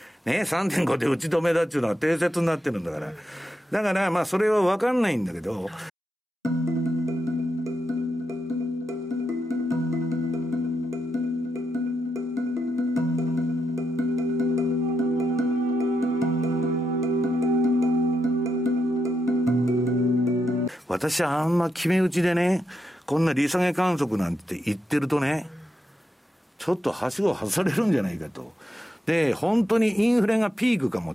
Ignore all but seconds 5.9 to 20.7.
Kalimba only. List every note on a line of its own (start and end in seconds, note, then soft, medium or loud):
6.45 9.68 E3 medium
6.45 6.67 B3 medium
6.67 6.87 E4 soft
6.86 7.08 B3 medium
7.08 7.27 G4 soft
7.27 7.68 B3 medium
7.66 7.89 G4 medium
7.89 8.30 B3 soft
8.30 8.49 G4 medium
8.50 8.91 B3 soft
8.89 9.12 G4 medium
9.11 9.31 B3 soft
9.29 9.52 E4 soft
9.51 9.69 B3 medium
9.71 12.94 E3 medium
9.71 9.93 B3 medium
9.93 10.12 E4 soft
10.12 10.34 B3 medium
10.34 10.53 G4 soft
10.53 10.94 B3 medium
10.93 11.15 G4 medium
11.14 11.56 B3 medium
11.56 11.75 G4 soft
11.75 12.16 B3 medium
12.16 12.38 G4 medium
12.37 12.57 B3 medium
12.57 12.79 E4 soft
12.78 12.95 B3 medium
12.96 16.18 E3 medium
12.96 13.19 B3 medium
13.18 13.38 G4 medium
13.37 13.79 B3 medium
13.78 14.00 G4 medium
13.99 14.19 B3 medium
14.18 14.41 G4 medium
14.40 14.59 B3 medium
14.58 15.00 G4 medium
14.99 15.22 B3 medium
15.20 15.40 G4 medium
15.39 15.81 B3 medium
15.80 16.03 G4 medium
16.03 16.20 B3 medium
16.22 19.41 E3 medium
16.22 16.44 B3 medium
16.43 16.63 G4 medium
16.63 17.03 B3 medium
17.03 17.25 G4 medium
17.24 17.43 B3 medium
17.42 17.65 G4 medium
17.64 17.84 B3 medium
17.82 18.24 G4 medium
18.24 18.46 B3 medium
18.46 18.65 G4 medium
18.66 19.06 B3 medium
19.05 19.27 G4 medium
19.28 19.46 B3 medium
19.47 20.68 B2 medium
19.47 19.68 B3 medium
19.68 19.86 F#4 medium
19.87 20.27 B3 medium
20.27 20.48 F#4 medium
20.48 20.66 B3 medium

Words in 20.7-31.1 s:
私はあんま決め打ちでね、こんな利下げ観測なんて言ってるとね、ちょっとはしご外されるんじゃないかと。で、本当にインフレがピークかも。